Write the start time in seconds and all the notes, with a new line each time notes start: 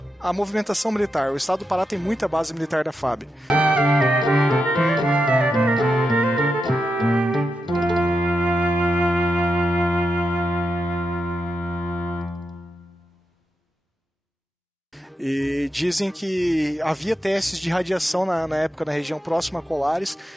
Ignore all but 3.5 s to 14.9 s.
Already playing: G5
3.50 D#3 C4 F4 G4 A4
3.77 D3 F5
4.01 C3 D#5
4.22 A#3 F4 G4 A#4
4.26 D3 F4
4.50 C3 A4
4.64 A#4
4.76 E3 C5
4.89 D5
4.97 A#3 G4 A#4
5.02 D3 D4 F5
5.28 C3 E5
5.41 D5
5.53 A#2 C5
5.67 A#4
5.77 C4 F4 A4
5.81 C3 F4
6.09 A#2 A#4
6.24 C5
6.37 D3 A#4
6.53 A4
6.64 C4 E4 G4 A#4
6.68 C3 E4
7.00 A#2
7.33 D3
7.68 F2 F3 F4
7.75 C4
7.82 F4
7.89 A4
7.96 F5